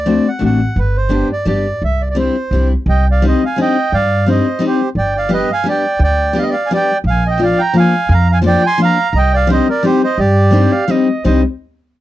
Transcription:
0.00 0.17 D2 medium
0.00 0.29 D5 medium
0.06 0.25 A3 medium
0.06 0.25 C4 medium
0.06 0.26 D4 medium
0.06 0.26 F#4 soft
0.28 0.44 F#5 medium
0.39 0.64 A1 medium
0.39 0.59 A3 medium
0.39 0.59 C4 soft
0.39 0.60 D4 soft
0.39 0.60 F#4 medium
0.45 0.79 F#5 medium
0.76 1.22 G1 medium
0.76 0.97 B4 medium
0.97 1.28 C5 medium
1.09 1.29 G3 medium
1.09 1.29 B3 medium
1.09 1.30 D4 medium
1.09 1.30 G4 medium
1.32 1.46 D5 medium
1.45 1.69 G1 medium
1.45 1.65 G3 medium
1.45 1.65 B3 soft
1.45 1.65 D4 medium
1.45 1.66 G4 medium
1.45 1.83 D5 medium
1.82 2.27 C2 medium
1.82 2.02 E5 medium
2.02 2.08 D5 medium
2.10 2.16 D5 medium
2.15 2.35 G3 medium
2.15 2.35 C4 medium
2.15 2.35 D4 medium
2.15 2.35 E4 medium
2.19 2.68 C5 medium
2.51 2.74 C2 medium
2.51 2.71 G3 medium
2.51 2.71 C4 soft
2.51 2.72 D4 medium
2.51 2.72 E4 medium
2.86 3.32 C2 medium
2.86 3.06 D#5 medium
2.86 3.08 G5 medium
3.11 3.24 D5 medium
3.11 3.25 F5 medium
3.22 3.41 G3 medium
3.22 3.41 C4 medium
3.22 3.42 D4 medium
3.22 3.42 D#4 medium
3.27 3.42 C5 medium
3.27 3.44 D#5 medium
3.45 3.58 F5 medium
3.45 3.60 G#5 medium
3.56 3.75 G3 medium
3.56 3.76 C4 medium
3.56 3.76 D4 medium
3.56 3.76 D#4 medium
3.61 3.92 D#5 medium
3.61 3.95 G5 medium
3.92 4.37 G2 medium
3.92 4.25 D5 medium
3.92 4.29 F5 medium
4.26 4.45 G3 medium
4.26 4.46 C4 medium
4.26 4.46 D4 medium
4.26 4.46 D#4 medium
4.26 4.60 C5 medium
4.31 4.64 D#5 medium
4.59 4.79 G3 medium
4.59 4.79 C4 medium
4.59 4.80 D4 medium
4.59 4.80 D#4 medium
4.66 4.89 G4 medium
4.66 4.90 C5 medium
4.95 5.41 G1 medium
4.95 5.14 D5 medium
4.95 5.17 G5 medium
5.16 5.30 D5 medium
5.16 5.33 F5 medium
5.29 5.48 G3 medium
5.29 5.49 B3 medium
5.29 5.49 D4 medium
5.29 5.49 G4 medium
5.33 5.49 B4 medium
5.33 5.51 D#5 medium
5.52 5.66 F5 medium
5.52 5.68 G#5 loud
5.64 5.83 G3 medium
5.64 5.84 B3 medium
5.64 5.85 D4 medium
5.64 5.84 G4 medium
5.69 6.00 D5 medium
5.69 6.03 G5 medium
5.99 6.45 D2 loud
5.99 6.34 D5 medium
6.04 6.38 G5 medium
6.33 6.53 G3 medium
6.33 6.54 B3 medium
6.33 6.54 D4 medium
6.33 6.54 G4 medium
6.33 6.42 D5 medium
6.38 6.50 D#5 medium
6.38 6.44 F5 medium
6.50 6.69 D5 medium
6.50 6.72 F5 medium
6.66 6.71 G#5 medium
6.71 6.89 G3 medium
6.71 6.90 B3 medium
6.71 6.90 D4 medium
6.71 6.90 G4 medium
6.71 6.97 D5 medium
6.76 6.98 G5 loud
7.04 7.50 A#1 medium
7.04 7.24 F5 medium
7.10 7.27 G#5 medium
7.27 7.41 D#5 medium
7.27 7.44 G5 medium
7.38 7.58 F3 medium
7.38 7.58 A#3 medium
7.38 7.59 D4 medium
7.38 7.59 F4 medium
7.42 7.59 D5 medium
7.42 7.62 F5 medium
7.59 7.74 G5 medium
7.59 7.77 A#5 loud
7.73 7.93 F3 medium
7.73 7.93 A#3 medium
7.73 7.94 D4 medium
7.73 7.94 F4 medium
7.73 8.08 F5 medium
7.79 8.13 G#5 medium
8.09 8.54 F2 loud
8.09 8.28 F5 medium
8.14 8.31 A#5 medium
8.32 8.38 F5 medium
8.32 8.40 G#5 medium
8.42 8.62 F3 medium
8.42 8.62 A#3 medium
8.42 8.62 D4 medium
8.42 8.63 F4 medium
8.47 8.63 D5 medium
8.47 8.65 G5 medium
8.66 8.79 G#5 medium
8.66 8.81 C6 loud
8.78 8.97 F3 medium
8.78 8.97 A#3 medium
8.78 8.98 D4 medium
8.78 8.98 F4 medium
8.82 9.13 F5 medium
8.82 9.18 A#5 loud
9.13 9.58 C2 medium
9.13 9.32 D#5 medium
9.18 9.35 G5 medium
9.34 9.48 D5 medium
9.34 9.51 F5 medium
9.47 9.66 G3 medium
9.47 9.67 C4 medium
9.47 9.67 D4 medium
9.47 9.68 D#4 medium
9.47 9.67 C5 medium
9.53 9.68 D#5 medium
9.69 9.83 A#4 medium
9.69 9.85 D5 medium
9.83 10.02 G3 medium
9.83 10.02 C4 medium
9.83 10.02 D4 medium
9.83 10.02 D#4 medium
9.83 10.02 G4 medium
9.83 10.02 C5 medium
10.04 10.18 C5 medium
10.04 10.20 D#5 medium
10.18 10.63 G2 medium
10.18 10.84 G4 medium
10.18 10.85 D5 medium
10.51 10.71 G3 medium
10.51 10.71 C4 medium
10.51 10.71 D4 medium
10.51 10.72 D#4 medium
10.51 10.74 C5 medium
10.72 10.92 F5 medium
10.88 11.07 G3 medium
10.88 11.07 C4 medium
10.88 11.07 D4 medium
10.88 11.08 D#4 medium
10.88 11.25 D#5 medium
11.24 11.42 C2 medium
11.24 11.42 G3 medium
11.24 11.42 C4 medium
11.24 11.41 D4 medium
11.24 11.42 D#4 medium
11.24 11.42 C5 medium
11.24 11.42 D#5 medium

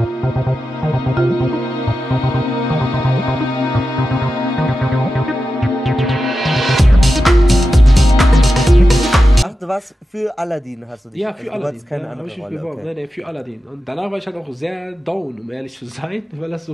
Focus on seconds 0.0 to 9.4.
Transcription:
0.00 6.75 C3 medium
0.00 6.76 A#3 medium
0.00 9.42 C4 medium
0.00 6.75 D#4 medium
0.00 9.42 F4 medium
0.00 9.42 D#5 medium
0.00 0.91 A5 medium
0.15 3.57 A#4 medium
0.23 0.30 C3 medium
0.36 0.42 C3 medium
0.46 0.54 C3 medium
0.77 9.42 G5 medium
0.83 0.92 D#3 medium
0.93 0.98 C3 medium
1.06 1.12 C3 medium
1.17 1.31 C3 medium
1.17 1.53 F4 medium
1.30 1.33 C4 loud
1.40 1.47 C3 medium
1.53 1.57 D#4 medium
1.87 1.91 A#2 medium
2.11 2.18 C3 medium
2.23 2.29 C3 medium
2.34 2.41 C3 medium
2.70 2.79 D#3 medium
2.81 2.85 C3 medium
2.94 3.00 C3 medium
3.04 3.19 C3 medium
3.17 3.21 C4 loud
3.28 3.35 C3 medium
3.41 3.44 D#4 medium
3.41 6.80 A4 medium
3.75 3.79 A#2 medium
3.98 4.05 C3 medium
4.11 4.17 C3 medium
4.22 4.29 C3 medium
4.58 4.67 D#3 medium
4.69 4.73 C3 medium
4.81 4.87 C3 medium
4.92 5.06 C3 medium
5.05 5.08 C4 loud
5.15 5.22 C3 medium
5.28 5.32 D#4 medium
5.62 5.66 A#2 medium
5.86 5.93 C3 medium
5.86 reverse cymbal medium
5.98 6.04 C3 medium
6.09 6.16 C3 medium
6.45 6.54 D#3 medium
6.56 6.60 C3 medium
6.69 6.75 C3 medium
6.79 6.94 C3 medium
6.79 9.42 C3 medium
6.79 9.42 A#3 medium
6.79 9.42 D#4 medium
6.79 kick loud
6.79 closed hi-hat medium
6.79 impact medium
6.79 shaker medium
6.92 6.96 C4 loud
6.92 low conga medium
7.00 7.10 C3 medium
7.00 9.42 A#4 medium
7.00 open hi-hat loud
7.00 shaker medium
7.16 7.19 D#4 medium
7.16 closed hi-hat medium
7.26 7.42 F4 medium
7.26 kick loud
7.26 snare loud
7.26 clap loud
7.26 closed hi-hat medium
7.26 shaker medium
7.49 7.54 A#2 medium
7.49 open hi-hat loud
7.49 low conga medium
7.49 shaker medium
7.63 closed hi-hat medium
7.73 7.80 C3 medium
7.73 kick loud
7.73 closed hi-hat medium
7.73 shaker medium
7.86 7.92 C3 medium
7.86 snare soft
7.96 8.04 C3 medium
7.96 kick medium
7.96 open hi-hat loud
7.96 low conga medium
7.96 shaker medium
8.09 closed hi-hat medium
8.19 kick loud
8.19 snare loud
8.19 clap loud
8.19 closed hi-hat soft
8.19 shaker medium
8.33 8.42 D#3 medium
8.33 cross-stick medium
8.43 8.48 C3 medium
8.43 open hi-hat loud
8.43 shaker medium
8.50 closed hi-hat medium
8.56 8.62 C3 medium
8.56 cross-stick medium
8.56 snare soft
8.56 open hi-hat medium
8.67 8.81 C3 medium
8.67 9.03 F4 medium
8.67 kick loud
8.67 closed hi-hat medium
8.67 shaker medium
8.80 8.83 C4 loud
8.80 low conga medium
8.90 8.97 C3 medium
8.90 cross-stick medium
8.90 open hi-hat medium
8.90 open hi-hat loud
9.03 9.07 D#4 medium
9.03 snare medium
9.03 closed hi-hat medium
9.13 kick loud
9.13 snare loud
9.13 clap loud
9.13 closed hi-hat medium
9.13 shaker medium
9.37 9.42 A#2 medium
9.37 open hi-hat loud
9.37 shaker medium

